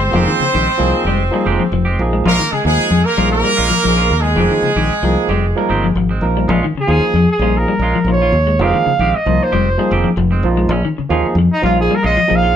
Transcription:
Already playing: fingered electric bass G1, tenor saxophone C4, horn section C5
0.00 clean electric guitar G#3
0.11 fingered electric bass F1, clean electric guitar D#3 F3 G#3 C4, tine electric piano F3 A#3 D#4 G#4
0.15 clean electric guitar G4
0.27 clean electric guitar D#3
0.40 clean electric guitar C#3, muted fingered electric bass stroke
0.54 fingered electric bass A#1, clean electric guitar D#3 G#3 C4 G4
0.68 muted fingered electric bass stroke
0.78 fingered electric bass C2, tine electric piano F3 A#3 D#4 G#4, clean electric guitar F3
1.05 fingered electric bass F1, clean electric guitar G3 G#3 C4 G4
1.31 tine electric piano F3 A#3 D#4 G#4, clean electric guitar G3
1.45 fingered electric bass F1, clean electric guitar D#3 G#3 C4 G4
1.60 clean electric guitar F3
1.72 fingered electric bass F1, clean electric guitar F3
1.85 clean electric guitar G#3 C4 G4
1.99 fingered electric bass A#1, tine electric piano F3 A#3 D#4 G#4
2.13 clean electric guitar G#3
2.25 fingered electric bass A#1, clean electric guitar F3 G#3 C#4 F4, tenor saxophone A#3, horn section A#4
2.39 clean electric guitar D#3
2.52 clean electric guitar C#3, tenor saxophone G#3, horn section G#4, muted fingered electric bass stroke
2.65 fingered electric bass D#2, clean electric guitar D#3, tine electric piano F3 A#3 D#4 G#4, tenor saxophone G#3, horn section G#4
2.79 muted fingered electric bass stroke
2.91 fingered electric bass F2, clean electric guitar F3
3.04 tenor saxophone A#3, horn section A#4
3.17 fingered electric bass A#1, tine electric piano F3 A#3 D#4 G#4, clean electric guitar G3 C#4 F4
3.31 tenor saxophone A#3, horn section A#4
3.44 clean electric guitar G3
3.57 fingered electric bass A#1, clean electric guitar G#3 C#4 F4
3.70 clean electric guitar F3
3.84 fingered electric bass A#1, clean electric guitar F3, tine electric piano F3 A#3 D#4
3.88 tine electric piano G#4
3.97 clean electric guitar C#4 F4
4.11 fingered electric bass D#2
4.21 tenor saxophone G#3, clean electric guitar G#3, horn section G#4
4.36 fingered electric bass F1, clean electric guitar D#3 F3 G#3 C4 G4, tine electric piano F3 A#3
4.40 tine electric piano D#4 G#4
4.50 clean electric guitar D#3
4.62 clean electric guitar C#3, muted fingered electric bass stroke
4.76 fingered electric bass A#1, clean electric guitar D#3 G#3 C4 G4
4.90 muted fingered electric bass stroke
5.03 fingered electric bass C2, tine electric piano F3 A#3 D#4 G#4, clean electric guitar F3
5.29 fingered electric bass F1, clean electric guitar G3 G#3 C4 G4
5.56 tine electric piano F3 A#3 D#4 A#4, clean electric guitar G3
5.69 fingered electric bass G1, clean electric guitar D#3 G#3 C4 G4
5.84 clean electric guitar F3
5.95 fingered electric bass G#1, clean electric guitar F3
6.09 clean electric guitar G#3 C4, muted clean electric guitar stroke
6.21 fingered electric bass A#1, tine electric piano F3 A#3 D#4 A#4
6.37 clean electric guitar G3
6.48 fingered electric bass A#1, clean electric guitar F3 G#3 C#4 F4
6.64 clean electric guitar D#3
6.75 clean electric guitar C#3, muted fingered electric bass stroke
6.81 trumpet G#4
6.87 fingered electric bass D#2, clean electric guitar D#3 C#4 F4, tine electric piano F3 A#3 D#4 G#4
7.00 muted fingered electric bass stroke
7.14 fingered electric bass F2, clean electric guitar F3
7.31 trumpet G#4
7.39 fingered electric bass A#1, tine electric piano F3 A#3 D#4 G#4, clean electric guitar G3 C#4 F4
7.57 trumpet A#4
7.68 clean electric guitar G3
7.79 fingered electric bass A#1, clean electric guitar G#3 C#4 F4
7.95 clean electric guitar F3
8.04 fingered electric bass A#1, tine electric piano F3 A#3 D#4 F4, clean electric guitar F3
8.12 trumpet C#5
8.22 clean electric guitar C#4 F4
8.32 fingered electric bass D#2
8.47 clean electric guitar G#3
8.59 fingered electric bass F1, clean electric guitar D#3 G#3 C4 G4, tine electric piano F3 A#3 D#4 G#4, muted clean electric guitar stroke
8.63 trumpet F5
8.74 clean electric guitar D#3
8.86 clean electric guitar C#3, muted fingered electric bass stroke
8.99 fingered electric bass A#1, clean electric guitar D#3 G#3 C4 G4
9.13 trumpet D#5, muted fingered electric bass stroke
9.26 fingered electric bass C2, tine electric piano F3 A#3 D#4 F4, clean electric guitar F3
9.43 trumpet C5
9.52 fingered electric bass F1, clean electric guitar G3 G#3 C4 G4
9.78 tine electric piano F3 A#3 D#4 G#4, clean electric guitar G3
9.91 fingered electric bass F1, clean electric guitar D#3 C4 G4, muted clean electric guitar stroke
10.04 clean electric guitar F3
10.17 fingered electric bass F1, clean electric guitar F3
10.31 clean electric guitar G#3 C4, muted clean electric guitar stroke
10.43 fingered electric bass A#1, tine electric piano F3 A#3 D#4 F4
10.57 clean electric guitar G#3
10.69 fingered electric bass A#1, clean electric guitar F3 C#4, muted clean electric guitar stroke
10.85 clean electric guitar D#3
10.98 clean electric guitar C#3, muted fingered electric bass stroke
11.09 fingered electric bass D#2, clean electric guitar D#3 C#4 F4, tine electric piano F3 A#3 D#4 G#4
11.23 muted fingered electric bass stroke
11.35 fingered electric bass F2, clean electric guitar F3
11.53 trumpet D#4
11.61 fingered electric bass A#1, tine electric piano F3 A#3 D#4 F4, clean electric guitar G3 C#4 F4, trumpet F4
11.81 trumpet G#4
11.91 clean electric guitar G3, trumpet A#4
12.03 fingered electric bass A#1, clean electric guitar G#3 C#4 F4, trumpet D#5
12.17 clean electric guitar F3
12.27 fingered electric bass A#1, tine electric piano F3 A#3 D#4 G#4, clean electric guitar F3
12.35 trumpet F5
12.43 clean electric guitar C#4 F4

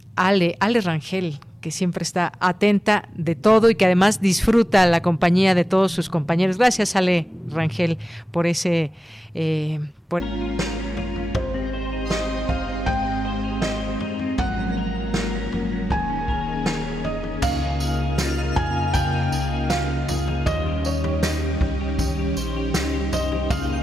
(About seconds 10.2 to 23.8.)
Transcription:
Already playing: sub bass G#1, clean electric guitar G#2 C#4 F4, string machine A#3 C#4 F4, felt piano F5
10.22 clean electric guitar A#4
10.41 clean electric guitar F4
10.59 clean electric guitar A#4, snare
10.79 clean electric guitar C#4
10.97 clean electric guitar F4, floor tom
11.16 clean electric guitar C#4, floor tom
11.34 sub bass G#1, string machine G#3 C4 G4, felt piano C5, kick, floor tom
11.54 clean electric guitar C4
11.73 clean electric guitar C5
11.92 clean electric guitar D#4
12.10 clean electric guitar C5, felt piano D#5, snare
12.30 clean electric guitar C4
12.49 sub bass G1, clean electric guitar D#4, felt piano F5, kick, floor tom
12.68 clean electric guitar C4
12.86 sub bass G#1, clean electric guitar G#2, felt piano G5, kick, floor tom
13.06 clean electric guitar C4
13.25 clean electric guitar C5
13.44 clean electric guitar D#4
13.62 clean electric guitar C5, felt piano D#5, snare
13.82 clean electric guitar C4
14.00 clean electric guitar D#4, floor tom
14.19 clean electric guitar C4, floor tom
14.38 sub bass G#1, clean electric guitar G#2, string machine F3 F#3 A#3, felt piano F#5, kick, floor tom
14.58 clean electric guitar C#4
14.77 clean electric guitar A#4
15.14 clean electric guitar A#4, snare
15.34 clean electric guitar C#4
15.52 sub bass F#1, floor tom
15.72 clean electric guitar C#4
15.90 sub bass D#1, string machine D#3 C#4 G#4, clean electric guitar D#3, felt piano G#5, kick, floor tom
16.10 clean electric guitar C#4
16.28 clean electric guitar A#4, kick
16.48 clean electric guitar D#4
16.66 clean electric guitar A#4, snare
16.85 clean electric guitar C#4
17.04 clean electric guitar D#4, felt piano D#5, floor tom
17.23 clean electric guitar C#4, floor tom
17.41 sub bass C#2, string machine C#3 A#3 D#4 F4, clean electric guitar C#3 G#4, felt piano F5, kick, floor tom, crash, tambourine
17.62 clean electric guitar D#4
17.80 clean electric guitar G#4, tambourine
18.00 clean electric guitar D#4
18.18 clean electric guitar F4, snare, tambourine
18.38 clean electric guitar D#4
18.56 sub bass F2, clean electric guitar G#4, felt piano G#5, kick, floor tom
18.76 clean electric guitar D#4
18.93 clean electric guitar C#3 G#4, felt piano G5, kick, floor tom, tambourine
19.14 clean electric guitar D#4
19.32 sub bass C#2, clean electric guitar G#4, tambourine
19.52 clean electric guitar D#4
19.70 clean electric guitar F4, felt piano F5, snare, tambourine
19.90 clean electric guitar D#4
20.09 sub bass C#2, clean electric guitar G#4, floor tom, tambourine
20.28 clean electric guitar D#4, floor tom
20.46 sub bass D#2, clean electric guitar D#3 C5, string machine G3 C#4, felt piano D#5, kick, floor tom, tambourine
20.66 clean electric guitar G4
20.85 felt piano C#5, tambourine
21.04 clean electric guitar G4, floor tom
21.23 clean electric guitar D#4, snare, tambourine
21.42 clean electric guitar G4
21.61 sub bass C#2, kick, floor tom
21.81 clean electric guitar G4
21.99 clean electric guitar D#3, kick, floor tom, tambourine
22.18 clean electric guitar G4
22.36 sub bass A#1, clean electric guitar C5, tambourine
22.56 clean electric guitar G4
22.74 sub bass C#2, clean electric guitar D#4, snare, tambourine
22.94 clean electric guitar G4
23.12 sub bass C2, clean electric guitar C5, felt piano D#5, floor tom, tambourine
23.32 clean electric guitar G4, floor tom
23.50 sub bass C#2, clean electric guitar C#3 G#4, string machine C#3 A#3 F4, felt piano F5, kick, floor tom, tambourine
23.69 clean electric guitar D#4

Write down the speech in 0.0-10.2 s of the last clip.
Ale, Ale Rangel, que siempre está atenta de todo y que además disfruta la compañía de todos sus compañeros. Gracias, Ale Rangel, por ese eh, por